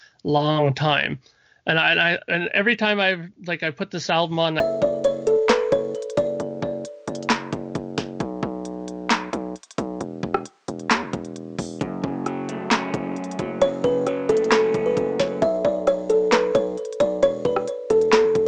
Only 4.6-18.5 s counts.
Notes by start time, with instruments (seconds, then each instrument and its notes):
4.60 808-style bass F#1, kalimba E5
4.82 808-style bass F#1, kalimba D5, kick
5.04 kalimba C#5, closed hi-hat
5.27 kalimba A4, closed hi-hat
5.49 kalimba B4, snare, clap, closed hi-hat
5.72 808-style bass F#1, kalimba C#5, kick, closed hi-hat
5.95 closed hi-hat
6.02 closed hi-hat
6.10 closed hi-hat
6.17 808-style bass F#1, kalimba D5, kick, closed hi-hat
6.40 808-style bass F#1, closed hi-hat
6.62 808-style bass F#1, kick
6.85 closed hi-hat
7.07 808-style bass F#1, closed hi-hat
7.15 closed hi-hat
7.22 closed hi-hat
7.30 snare, clap, closed hi-hat
7.52 808-style bass F#1, kick, closed hi-hat
7.75 808-style bass F#1, kick, closed hi-hat
7.98 808-style bass F#1, kick, snare, closed hi-hat
8.20 808-style bass B1, kick, closed hi-hat
8.43 808-style bass B1, kick
8.65 closed hi-hat
8.88 closed hi-hat
9.10 snare, clap, closed hi-hat
9.33 808-style bass B1, kick, closed hi-hat
9.56 closed hi-hat
9.63 closed hi-hat
9.71 closed hi-hat
9.78 808-style bass B1, kick, closed hi-hat
10.01 808-style bass E1, closed hi-hat
10.23 808-style bass E1, kick
10.34 cross-stick
10.46 closed hi-hat
10.68 808-style bass E1, closed hi-hat
10.80 closed hi-hat
10.91 808-style bass E2, snare, clap, closed hi-hat
11.02 808-style bass E1
11.13 808-style bass E1, kick, closed hi-hat
11.25 closed hi-hat
11.36 closed hi-hat
11.59 808-style bass E1, kick, open hi-hat
11.81 808-style bass F#1, clean electric guitar F#2, kick, closed hi-hat
12.04 808-style bass F#1, clean electric guitar C#3, kick
12.26 clean electric guitar F#3, cross-stick, closed hi-hat
12.49 clean electric guitar A3, closed hi-hat
12.71 clean electric guitar C#4, snare, clap, closed hi-hat
12.94 808-style bass F#1, clean electric guitar F#2, kick, closed hi-hat
13.16 closed hi-hat
13.24 closed hi-hat
13.31 closed hi-hat
13.39 808-style bass F#1, clean electric guitar F#3, kick, closed hi-hat
13.61 808-style bass F#1, clean electric guitar F#2, kalimba C#5, closed hi-hat
13.84 808-style bass F#1, clean electric guitar C#3, kalimba B4, kick
14.07 clean electric guitar F#3, cross-stick, closed hi-hat
14.29 808-style bass F#1, clean electric guitar A3, kalimba A4, closed hi-hat
14.37 closed hi-hat
14.44 closed hi-hat
14.52 clean electric guitar C#4, kalimba A4, snare, clap, closed hi-hat
14.74 808-style bass F#1, clean electric guitar F#2, kick, closed hi-hat
14.86 kalimba B4
14.97 808-style bass F#1, kick, closed hi-hat
15.19 808-style bass F#1, clean electric guitar F#3, kalimba C#5, kick, snare, closed hi-hat
15.42 808-style bass B1, kalimba E5, kick, closed hi-hat
15.65 808-style bass B1, kalimba D5, kick
15.87 kalimba C#5, cross-stick, closed hi-hat
16.10 kalimba A4, closed hi-hat
16.32 kalimba B4, snare, clap, closed hi-hat
16.55 808-style bass B1, kalimba C#5, kick, closed hi-hat
16.77 closed hi-hat
16.85 closed hi-hat
16.92 closed hi-hat
17.00 808-style bass B1, kalimba D5, kick, closed hi-hat
17.22 808-style bass E1, kalimba C#5, closed hi-hat
17.45 808-style bass E1, kalimba B4, kick
17.56 cross-stick
17.67 closed hi-hat
17.90 808-style bass E1, kalimba A4, closed hi-hat
18.01 closed hi-hat
18.13 808-style bass E2, kalimba A4, snare, clap, closed hi-hat
18.24 808-style bass E1
18.35 808-style bass E1, kick, closed hi-hat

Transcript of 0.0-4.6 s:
long time. And I, and I and every time I've like I put this album on, and